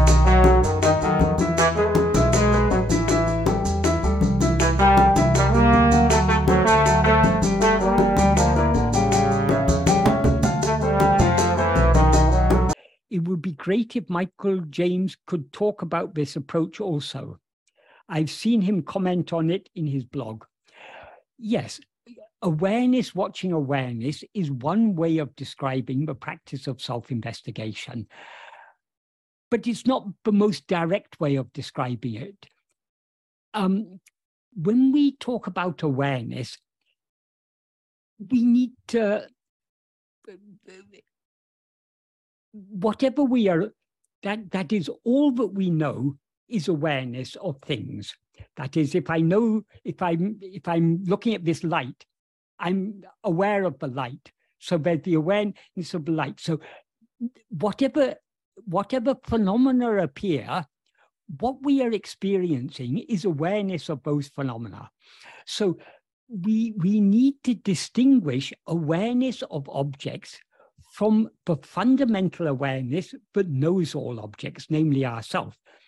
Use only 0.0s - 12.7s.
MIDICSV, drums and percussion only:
0, 0, Header, 1, 2, 480
1, 0, Start_track
1, 0, Tempo, 376648
1, 96, Time_signature, 4, 2, 24, 8
1, 16224, End_track
2, 0, Start_track
2, 0, Title_t, "Drums"
2, 90, Note_on_c, 9, 70, 83
2, 93, Note_on_c, 9, 63, 29
2, 96, Note_on_c, 9, 60, 69
2, 217, Note_off_c, 9, 70, 0
2, 220, Note_off_c, 9, 63, 0
2, 223, Note_off_c, 9, 60, 0
2, 328, Note_on_c, 9, 63, 34
2, 330, Note_on_c, 9, 60, 35
2, 334, Note_on_c, 9, 70, 25
2, 455, Note_off_c, 9, 63, 0
2, 457, Note_off_c, 9, 60, 0
2, 462, Note_off_c, 9, 70, 0
2, 561, Note_on_c, 9, 63, 89
2, 570, Note_on_c, 9, 60, 58
2, 579, Note_on_c, 9, 70, 24
2, 688, Note_off_c, 9, 63, 0
2, 698, Note_off_c, 9, 60, 0
2, 707, Note_off_c, 9, 70, 0
2, 804, Note_on_c, 9, 63, 32
2, 814, Note_on_c, 9, 70, 67
2, 932, Note_off_c, 9, 63, 0
2, 941, Note_off_c, 9, 70, 0
2, 1043, Note_on_c, 9, 63, 34
2, 1052, Note_on_c, 9, 70, 75
2, 1054, Note_on_c, 9, 60, 71
2, 1171, Note_off_c, 9, 63, 0
2, 1180, Note_off_c, 9, 70, 0
2, 1181, Note_off_c, 9, 60, 0
2, 1285, Note_on_c, 9, 63, 29
2, 1293, Note_on_c, 9, 70, 27
2, 1300, Note_on_c, 9, 60, 32
2, 1412, Note_off_c, 9, 63, 0
2, 1421, Note_off_c, 9, 70, 0
2, 1427, Note_off_c, 9, 60, 0
2, 1521, Note_on_c, 9, 63, 85
2, 1534, Note_on_c, 9, 70, 25
2, 1541, Note_on_c, 9, 60, 28
2, 1541, Note_on_c, 9, 61, 76
2, 1648, Note_off_c, 9, 63, 0
2, 1661, Note_off_c, 9, 70, 0
2, 1668, Note_off_c, 9, 60, 0
2, 1668, Note_off_c, 9, 61, 0
2, 1760, Note_on_c, 9, 63, 79
2, 1767, Note_on_c, 9, 70, 60
2, 1780, Note_on_c, 9, 60, 33
2, 1888, Note_off_c, 9, 63, 0
2, 1895, Note_off_c, 9, 70, 0
2, 1908, Note_off_c, 9, 60, 0
2, 2007, Note_on_c, 9, 63, 29
2, 2010, Note_on_c, 9, 70, 86
2, 2017, Note_on_c, 9, 60, 70
2, 2134, Note_off_c, 9, 63, 0
2, 2137, Note_off_c, 9, 70, 0
2, 2145, Note_off_c, 9, 60, 0
2, 2250, Note_on_c, 9, 70, 26
2, 2255, Note_on_c, 9, 63, 34
2, 2260, Note_on_c, 9, 60, 32
2, 2378, Note_off_c, 9, 70, 0
2, 2383, Note_off_c, 9, 63, 0
2, 2387, Note_off_c, 9, 60, 0
2, 2485, Note_on_c, 9, 63, 92
2, 2492, Note_on_c, 9, 70, 27
2, 2498, Note_on_c, 9, 60, 55
2, 2613, Note_off_c, 9, 63, 0
2, 2620, Note_off_c, 9, 70, 0
2, 2625, Note_off_c, 9, 60, 0
2, 2732, Note_on_c, 9, 63, 88
2, 2733, Note_on_c, 9, 70, 73
2, 2860, Note_off_c, 9, 63, 0
2, 2861, Note_off_c, 9, 70, 0
2, 2969, Note_on_c, 9, 63, 35
2, 2969, Note_on_c, 9, 70, 82
2, 2974, Note_on_c, 9, 60, 72
2, 3097, Note_off_c, 9, 63, 0
2, 3097, Note_off_c, 9, 70, 0
2, 3101, Note_off_c, 9, 60, 0
2, 3212, Note_on_c, 9, 63, 31
2, 3216, Note_on_c, 9, 60, 35
2, 3218, Note_on_c, 9, 70, 29
2, 3339, Note_off_c, 9, 63, 0
2, 3344, Note_off_c, 9, 60, 0
2, 3346, Note_off_c, 9, 70, 0
2, 3447, Note_on_c, 9, 63, 37
2, 3452, Note_on_c, 9, 60, 29
2, 3452, Note_on_c, 9, 61, 76
2, 3452, Note_on_c, 9, 70, 25
2, 3575, Note_off_c, 9, 63, 0
2, 3579, Note_off_c, 9, 60, 0
2, 3579, Note_off_c, 9, 61, 0
2, 3580, Note_off_c, 9, 70, 0
2, 3689, Note_on_c, 9, 60, 32
2, 3689, Note_on_c, 9, 63, 71
2, 3696, Note_on_c, 9, 70, 65
2, 3816, Note_off_c, 9, 63, 0
2, 3817, Note_off_c, 9, 60, 0
2, 3823, Note_off_c, 9, 70, 0
2, 3928, Note_on_c, 9, 60, 68
2, 3932, Note_on_c, 9, 70, 77
2, 3935, Note_on_c, 9, 63, 32
2, 4055, Note_off_c, 9, 60, 0
2, 4059, Note_off_c, 9, 70, 0
2, 4062, Note_off_c, 9, 63, 0
2, 4167, Note_on_c, 9, 60, 35
2, 4169, Note_on_c, 9, 63, 36
2, 4172, Note_on_c, 9, 70, 25
2, 4294, Note_off_c, 9, 60, 0
2, 4297, Note_off_c, 9, 63, 0
2, 4300, Note_off_c, 9, 70, 0
2, 4411, Note_on_c, 9, 60, 56
2, 4414, Note_on_c, 9, 70, 27
2, 4415, Note_on_c, 9, 63, 90
2, 4539, Note_off_c, 9, 60, 0
2, 4541, Note_off_c, 9, 70, 0
2, 4542, Note_off_c, 9, 63, 0
2, 4651, Note_on_c, 9, 63, 31
2, 4654, Note_on_c, 9, 70, 71
2, 4779, Note_off_c, 9, 63, 0
2, 4781, Note_off_c, 9, 70, 0
2, 4895, Note_on_c, 9, 60, 70
2, 4895, Note_on_c, 9, 63, 34
2, 4895, Note_on_c, 9, 70, 77
2, 5022, Note_off_c, 9, 60, 0
2, 5022, Note_off_c, 9, 63, 0
2, 5022, Note_off_c, 9, 70, 0
2, 5133, Note_on_c, 9, 63, 30
2, 5139, Note_on_c, 9, 60, 33
2, 5144, Note_on_c, 9, 70, 27
2, 5260, Note_off_c, 9, 63, 0
2, 5266, Note_off_c, 9, 60, 0
2, 5271, Note_off_c, 9, 70, 0
2, 5366, Note_on_c, 9, 63, 82
2, 5378, Note_on_c, 9, 60, 28
2, 5378, Note_on_c, 9, 61, 74
2, 5383, Note_on_c, 9, 70, 27
2, 5493, Note_off_c, 9, 63, 0
2, 5506, Note_off_c, 9, 60, 0
2, 5506, Note_off_c, 9, 61, 0
2, 5510, Note_off_c, 9, 70, 0
2, 5613, Note_on_c, 9, 63, 79
2, 5620, Note_on_c, 9, 70, 63
2, 5622, Note_on_c, 9, 60, 31
2, 5740, Note_off_c, 9, 63, 0
2, 5747, Note_off_c, 9, 70, 0
2, 5749, Note_off_c, 9, 60, 0
2, 5852, Note_on_c, 9, 63, 29
2, 5861, Note_on_c, 9, 60, 71
2, 5861, Note_on_c, 9, 70, 78
2, 5980, Note_off_c, 9, 63, 0
2, 5988, Note_off_c, 9, 60, 0
2, 5989, Note_off_c, 9, 70, 0
2, 6094, Note_on_c, 9, 63, 34
2, 6101, Note_on_c, 9, 70, 24
2, 6103, Note_on_c, 9, 60, 34
2, 6222, Note_off_c, 9, 63, 0
2, 6229, Note_off_c, 9, 70, 0
2, 6231, Note_off_c, 9, 60, 0
2, 6338, Note_on_c, 9, 63, 83
2, 6340, Note_on_c, 9, 60, 53
2, 6344, Note_on_c, 9, 70, 27
2, 6466, Note_off_c, 9, 63, 0
2, 6467, Note_off_c, 9, 60, 0
2, 6471, Note_off_c, 9, 70, 0
2, 6575, Note_on_c, 9, 70, 69
2, 6578, Note_on_c, 9, 63, 89
2, 6703, Note_off_c, 9, 70, 0
2, 6705, Note_off_c, 9, 63, 0
2, 6819, Note_on_c, 9, 70, 78
2, 6820, Note_on_c, 9, 60, 69
2, 6823, Note_on_c, 9, 63, 34
2, 6946, Note_off_c, 9, 70, 0
2, 6948, Note_off_c, 9, 60, 0
2, 6950, Note_off_c, 9, 63, 0
2, 7062, Note_on_c, 9, 70, 27
2, 7063, Note_on_c, 9, 63, 29
2, 7066, Note_on_c, 9, 60, 33
2, 7190, Note_off_c, 9, 70, 0
2, 7191, Note_off_c, 9, 63, 0
2, 7193, Note_off_c, 9, 60, 0
2, 7298, Note_on_c, 9, 70, 29
2, 7304, Note_on_c, 9, 63, 36
2, 7306, Note_on_c, 9, 60, 31
2, 7306, Note_on_c, 9, 61, 68
2, 7426, Note_off_c, 9, 70, 0
2, 7431, Note_off_c, 9, 63, 0
2, 7433, Note_off_c, 9, 60, 0
2, 7433, Note_off_c, 9, 61, 0
2, 7539, Note_on_c, 9, 70, 62
2, 7542, Note_on_c, 9, 63, 68
2, 7544, Note_on_c, 9, 60, 31
2, 7666, Note_off_c, 9, 70, 0
2, 7669, Note_off_c, 9, 63, 0
2, 7671, Note_off_c, 9, 60, 0
2, 7775, Note_on_c, 9, 63, 32
2, 7778, Note_on_c, 9, 60, 66
2, 7781, Note_on_c, 9, 70, 82
2, 7903, Note_off_c, 9, 63, 0
2, 7906, Note_off_c, 9, 60, 0
2, 7909, Note_off_c, 9, 70, 0
2, 8020, Note_on_c, 9, 60, 36
2, 8020, Note_on_c, 9, 63, 37
2, 8031, Note_on_c, 9, 70, 25
2, 8148, Note_off_c, 9, 60, 0
2, 8148, Note_off_c, 9, 63, 0
2, 8159, Note_off_c, 9, 70, 0
2, 8252, Note_on_c, 9, 60, 58
2, 8255, Note_on_c, 9, 63, 85
2, 8267, Note_on_c, 9, 70, 27
2, 8380, Note_off_c, 9, 60, 0
2, 8382, Note_off_c, 9, 63, 0
2, 8394, Note_off_c, 9, 70, 0
2, 8497, Note_on_c, 9, 63, 34
2, 8505, Note_on_c, 9, 70, 64
2, 8625, Note_off_c, 9, 63, 0
2, 8632, Note_off_c, 9, 70, 0
2, 8739, Note_on_c, 9, 63, 35
2, 8741, Note_on_c, 9, 60, 65
2, 8743, Note_on_c, 9, 70, 74
2, 8866, Note_off_c, 9, 63, 0
2, 8868, Note_off_c, 9, 60, 0
2, 8871, Note_off_c, 9, 70, 0
2, 8981, Note_on_c, 9, 63, 30
2, 8985, Note_on_c, 9, 60, 32
2, 8988, Note_on_c, 9, 70, 29
2, 9109, Note_off_c, 9, 63, 0
2, 9113, Note_off_c, 9, 60, 0
2, 9115, Note_off_c, 9, 70, 0
2, 9221, Note_on_c, 9, 63, 89
2, 9225, Note_on_c, 9, 60, 31
2, 9225, Note_on_c, 9, 61, 75
2, 9225, Note_on_c, 9, 70, 27
2, 9348, Note_off_c, 9, 63, 0
2, 9352, Note_off_c, 9, 60, 0
2, 9352, Note_off_c, 9, 61, 0
2, 9352, Note_off_c, 9, 70, 0
2, 9456, Note_on_c, 9, 63, 81
2, 9464, Note_on_c, 9, 70, 66
2, 9465, Note_on_c, 9, 60, 35
2, 9583, Note_off_c, 9, 63, 0
2, 9592, Note_off_c, 9, 60, 0
2, 9592, Note_off_c, 9, 70, 0
2, 9693, Note_on_c, 9, 63, 30
2, 9702, Note_on_c, 9, 70, 84
2, 9708, Note_on_c, 9, 60, 67
2, 9820, Note_off_c, 9, 63, 0
2, 9830, Note_off_c, 9, 70, 0
2, 9836, Note_off_c, 9, 60, 0
2, 9928, Note_on_c, 9, 63, 37
2, 9947, Note_on_c, 9, 70, 26
2, 9954, Note_on_c, 9, 60, 33
2, 10055, Note_off_c, 9, 63, 0
2, 10074, Note_off_c, 9, 70, 0
2, 10081, Note_off_c, 9, 60, 0
2, 10170, Note_on_c, 9, 63, 84
2, 10183, Note_on_c, 9, 60, 56
2, 10185, Note_on_c, 9, 70, 25
2, 10298, Note_off_c, 9, 63, 0
2, 10310, Note_off_c, 9, 60, 0
2, 10312, Note_off_c, 9, 70, 0
2, 10407, Note_on_c, 9, 63, 93
2, 10425, Note_on_c, 9, 70, 67
2, 10534, Note_off_c, 9, 63, 0
2, 10552, Note_off_c, 9, 70, 0
2, 10651, Note_on_c, 9, 63, 31
2, 10666, Note_on_c, 9, 60, 69
2, 10669, Note_on_c, 9, 70, 81
2, 10778, Note_off_c, 9, 63, 0
2, 10793, Note_off_c, 9, 60, 0
2, 10797, Note_off_c, 9, 70, 0
2, 10897, Note_on_c, 9, 63, 30
2, 10906, Note_on_c, 9, 70, 29
2, 10910, Note_on_c, 9, 60, 30
2, 11024, Note_off_c, 9, 63, 0
2, 11034, Note_off_c, 9, 70, 0
2, 11038, Note_off_c, 9, 60, 0
2, 11135, Note_on_c, 9, 63, 37
2, 11143, Note_on_c, 9, 70, 28
2, 11144, Note_on_c, 9, 60, 28
2, 11144, Note_on_c, 9, 61, 74
2, 11262, Note_off_c, 9, 63, 0
2, 11270, Note_off_c, 9, 70, 0
2, 11272, Note_off_c, 9, 60, 0
2, 11272, Note_off_c, 9, 61, 0
2, 11382, Note_on_c, 9, 70, 64
2, 11387, Note_on_c, 9, 60, 32
2, 11510, Note_off_c, 9, 70, 0
2, 11514, Note_off_c, 9, 60, 0
2, 11620, Note_on_c, 9, 63, 30
2, 11622, Note_on_c, 9, 70, 82
2, 11624, Note_on_c, 9, 60, 66
2, 11748, Note_off_c, 9, 63, 0
2, 11749, Note_off_c, 9, 70, 0
2, 11751, Note_off_c, 9, 60, 0
2, 11858, Note_on_c, 9, 63, 35
2, 11859, Note_on_c, 9, 60, 36
2, 11869, Note_on_c, 9, 70, 26
2, 11985, Note_off_c, 9, 63, 0
2, 11986, Note_off_c, 9, 60, 0
2, 11996, Note_off_c, 9, 70, 0
2, 12093, Note_on_c, 9, 63, 87
2, 12095, Note_on_c, 9, 60, 57
2, 12108, Note_on_c, 9, 70, 26
2, 12220, Note_off_c, 9, 63, 0
2, 12223, Note_off_c, 9, 60, 0
2, 12236, Note_off_c, 9, 70, 0
2, 12337, Note_on_c, 9, 63, 89
2, 12344, Note_on_c, 9, 70, 68
2, 12464, Note_off_c, 9, 63, 0
2, 12471, Note_off_c, 9, 70, 0
2, 12570, Note_on_c, 9, 63, 97
2, 12578, Note_on_c, 9, 60, 74
2, 12580, Note_on_c, 9, 70, 83
2, 12698, Note_off_c, 9, 63, 0
2, 12706, Note_off_c, 9, 60, 0
2, 12707, Note_off_c, 9, 70, 0
2, 12816, Note_on_c, 9, 64, 91
2, 12819, Note_on_c, 9, 60, 34
2, 12819, Note_on_c, 9, 70, 28
2, 12943, Note_off_c, 9, 64, 0
2, 12946, Note_off_c, 9, 60, 0
2, 12947, Note_off_c, 9, 70, 0
2, 13051, Note_on_c, 9, 64, 98
2, 13060, Note_on_c, 9, 60, 30
2, 13060, Note_on_c, 9, 61, 76
2, 13060, Note_on_c, 9, 70, 27
2, 13179, Note_off_c, 9, 64, 0
2, 13187, Note_off_c, 9, 60, 0
2, 13187, Note_off_c, 9, 61, 0
2, 13187, Note_off_c, 9, 70, 0
2, 13292, Note_on_c, 9, 70, 59
2, 13294, Note_on_c, 9, 64, 77
2, 13309, Note_on_c, 9, 60, 33
2, 13420, Note_off_c, 9, 70, 0
2, 13422, Note_off_c, 9, 64, 0
2, 13437, Note_off_c, 9, 60, 0
2, 13536, Note_on_c, 9, 70, 82
2, 13542, Note_on_c, 9, 63, 30
2, 13546, Note_on_c, 9, 60, 65
2, 13664, Note_off_c, 9, 70, 0
2, 13670, Note_off_c, 9, 63, 0
2, 13673, Note_off_c, 9, 60, 0
2, 13778, Note_on_c, 9, 70, 26
2, 13781, Note_on_c, 9, 63, 39
2, 13905, Note_off_c, 9, 70, 0
2, 13908, Note_off_c, 9, 63, 0
2, 14018, Note_on_c, 9, 63, 87
2, 14020, Note_on_c, 9, 70, 24
2, 14026, Note_on_c, 9, 60, 58
2, 14145, Note_off_c, 9, 63, 0
2, 14147, Note_off_c, 9, 70, 0
2, 14154, Note_off_c, 9, 60, 0
2, 14259, Note_on_c, 9, 70, 65
2, 14263, Note_on_c, 9, 60, 34
2, 14265, Note_on_c, 9, 63, 34
2, 14265, Note_on_c, 9, 64, 85
2, 14386, Note_off_c, 9, 70, 0
2, 14391, Note_off_c, 9, 60, 0
2, 14392, Note_off_c, 9, 63, 0
2, 14392, Note_off_c, 9, 64, 0
2, 14501, Note_on_c, 9, 70, 87
2, 14503, Note_on_c, 9, 60, 73
2, 14508, Note_on_c, 9, 63, 35
2, 14628, Note_off_c, 9, 70, 0
2, 14630, Note_off_c, 9, 60, 0
2, 14636, Note_off_c, 9, 63, 0
2, 14744, Note_on_c, 9, 63, 31
2, 14747, Note_on_c, 9, 60, 34
2, 14750, Note_on_c, 9, 70, 28
2, 14872, Note_off_c, 9, 63, 0
2, 14875, Note_off_c, 9, 60, 0
2, 14877, Note_off_c, 9, 70, 0
2, 14982, Note_on_c, 9, 60, 31
2, 14982, Note_on_c, 9, 61, 80
2, 14982, Note_on_c, 9, 63, 85
2, 14987, Note_on_c, 9, 70, 27
2, 15109, Note_off_c, 9, 60, 0
2, 15109, Note_off_c, 9, 61, 0
2, 15109, Note_off_c, 9, 63, 0
2, 15115, Note_off_c, 9, 70, 0
2, 15221, Note_on_c, 9, 70, 60
2, 15226, Note_on_c, 9, 63, 88
2, 15228, Note_on_c, 9, 60, 34
2, 15348, Note_off_c, 9, 70, 0
2, 15353, Note_off_c, 9, 63, 0
2, 15356, Note_off_c, 9, 60, 0
2, 15458, Note_on_c, 9, 70, 84
2, 15462, Note_on_c, 9, 60, 62
2, 15467, Note_on_c, 9, 63, 32
2, 15585, Note_off_c, 9, 70, 0
2, 15589, Note_off_c, 9, 60, 0
2, 15595, Note_off_c, 9, 63, 0
2, 15695, Note_on_c, 9, 70, 24
2, 15701, Note_on_c, 9, 63, 35
2, 15822, Note_off_c, 9, 70, 0
2, 15829, Note_off_c, 9, 63, 0
2, 15934, Note_on_c, 9, 63, 96
2, 15938, Note_on_c, 9, 70, 25
2, 15944, Note_on_c, 9, 60, 51
2, 16061, Note_off_c, 9, 63, 0
2, 16065, Note_off_c, 9, 70, 0
2, 16072, Note_off_c, 9, 60, 0
2, 16174, Note_on_c, 9, 63, 36
2, 16177, Note_on_c, 9, 70, 72
2, 16181, Note_on_c, 9, 60, 31
2, 16224, Note_off_c, 9, 60, 0
2, 16224, Note_off_c, 9, 63, 0
2, 16224, Note_off_c, 9, 70, 0
2, 16224, End_track
0, 0, End_of_file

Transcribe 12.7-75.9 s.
It would be great if Michael James could talk about this approach also. I've seen him comment on it in his blog. Yes, awareness watching awareness is one way of describing the practice of self investigation, but it's not the most direct way of describing it. Um, when we talk about awareness, we need to, whatever we are, that, that is all that we know is awareness of things. That is, if I know, if I'm if I'm looking at this light, I'm aware of the light. So there's the awareness of the light. So whatever whatever phenomena appear, what we are experiencing is awareness of those phenomena. So we we need to distinguish awareness of objects from the fundamental awareness that knows all objects, namely ourselves.